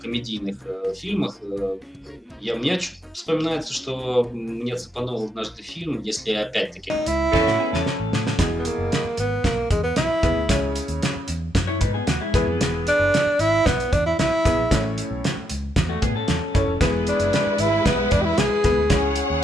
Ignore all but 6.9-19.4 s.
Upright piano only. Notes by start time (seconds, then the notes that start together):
Already playing: A2
7.33 C#4 E4 A4 C5
7.40 C#5
8.39 B2 E3 E4 G#4
10.23 B3 E4 G#4 B4
10.50 C#3 C#4 E4 G#4 C#5
12.34 E3 B3 E4 G#4 B4
14.45 B3 E4 G#4 B4
14.71 A2 C#4 E4 A4 C#5
16.54 C#4 E4 A4 C#5
16.81 E3 B3 E4 G#4 B4
18.64 B3 E4 G#4 B4
18.90 C#3 C#4 E4 G#4 C#5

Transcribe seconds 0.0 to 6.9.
комедийных э, фильмах. Э, Я, мне вспоминается, что мне цепанул однажды фильм, если опять-таки